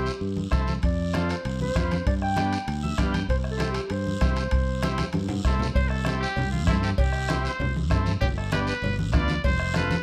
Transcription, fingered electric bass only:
0.21 0.46 G2 medium
0.52 0.77 C2 medium
0.83 1.32 F2 medium
1.45 1.70 C2 medium
1.75 2.00 F2 medium
2.06 2.56 G2 medium
2.68 2.92 D2 medium
2.98 3.23 G2 medium
3.28 3.78 C2 medium
3.90 4.15 G2 medium
4.21 4.46 C2 medium
4.52 5.02 C2 medium
5.14 5.39 G2 medium
5.45 5.69 C2 medium
5.75 6.25 C2 medium
6.37 6.67 C2 loud
6.67 6.92 G2 medium
6.98 7.47 C2 medium
7.60 7.91 C2 loud
7.91 8.16 G2 medium
8.22 8.71 G1 medium
8.82 9.14 G1 medium
9.14 9.39 D2 medium
9.44 9.94 F1 medium

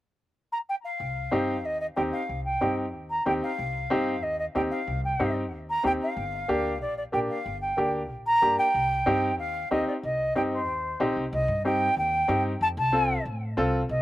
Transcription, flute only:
0.52 0.58 A#5 medium
0.69 0.75 G5 medium
0.84 1.67 F5 medium
1.65 1.80 D#5 medium
1.80 1.86 D#5 medium
1.96 2.02 G5 medium
2.13 2.43 F5 medium
2.45 2.75 G5 medium
3.10 3.25 A#5 medium
3.27 3.33 G5 medium
3.43 4.24 F5 medium
4.23 4.38 D#5 medium
4.39 4.45 D#5 medium
4.55 4.61 G5 medium
4.71 5.01 F5 medium
5.05 5.34 G5 medium
5.70 5.84 A#5 medium
5.86 5.92 G5 medium
6.02 6.78 F5 medium
6.81 6.96 D5 medium
6.97 7.03 D5 medium
7.13 7.19 G5 medium
7.30 7.60 F5 medium
7.61 7.92 G5 medium
8.26 8.56 A#5 loud
8.59 9.35 G5 medium
9.39 9.69 F5 medium
9.71 9.86 D#5 medium
9.88 9.94 D5 medium
10.04 10.34 D#5 medium
10.36 10.42 G5 medium
10.52 11.13 C5 medium
11.33 11.63 D#5 medium
11.65 11.95 G5 medium
11.98 12.42 G5 medium
12.62 12.68 A5 loud
12.78 13.23 A5 loud
13.90 14.01 D#5 medium

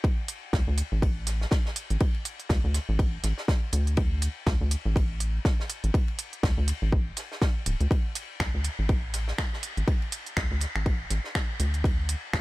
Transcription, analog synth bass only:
0.53 0.63 D2 loud
0.68 0.82 D2 medium
0.92 1.46 A1 medium
1.91 1.97 A1 medium
2.50 2.59 D2 loud
2.64 2.79 D2 medium
2.89 3.18 A1 medium
3.24 3.33 A1 medium
3.73 4.29 D2 medium
4.47 4.56 D2 loud
4.61 4.76 D2 medium
4.86 5.39 A1 loud
5.84 5.91 A1 medium
6.43 6.53 D2 loud
6.58 6.73 D2 medium
6.82 7.12 A1 medium
7.66 7.76 D1 medium
7.81 7.87 D2 medium
8.40 8.49 D2 loud
8.54 8.69 D2 medium
8.79 9.33 A1 medium
9.77 9.84 A1 medium
10.37 10.46 D2 loud
10.51 10.66 D2 medium
10.76 11.05 A1 medium
11.11 11.20 A1 medium
11.60 12.15 D2 loud
12.33 12.40 D2 loud

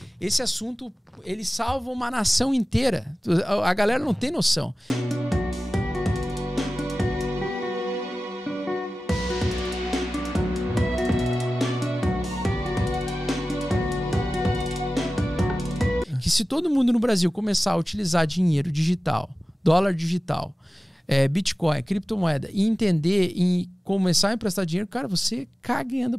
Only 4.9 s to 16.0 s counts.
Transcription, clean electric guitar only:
4.90 5.07 F#4 medium
5.11 5.28 D4 medium
5.32 5.49 F#4 medium
5.74 5.91 G4 medium
5.95 6.75 F#4 medium
6.79 6.96 D4 medium
6.99 7.39 F#4 medium
7.41 7.59 G4 medium
7.63 8.42 F#4 medium
8.46 8.64 D4 medium
8.67 8.85 F#4 medium
9.09 9.26 B4 loud
9.30 10.10 F#4 medium
10.14 10.31 D4 medium
10.35 10.75 F#4 medium
10.77 10.94 B4 medium
10.98 11.78 F#4 medium
11.82 11.99 D4 medium
12.03 12.20 F#4 medium
12.45 12.62 G4 loud
12.66 13.46 F#4 medium
13.50 13.67 D4 medium
13.71 14.10 F#4 medium
14.13 14.30 G4 medium
14.34 15.14 F#4 medium
15.18 15.35 D4 medium
15.39 15.56 F#4 medium
15.81 15.98 B4 loud

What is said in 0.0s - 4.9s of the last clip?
esse assunto, ele salva uma nação inteira. A galera não tem noção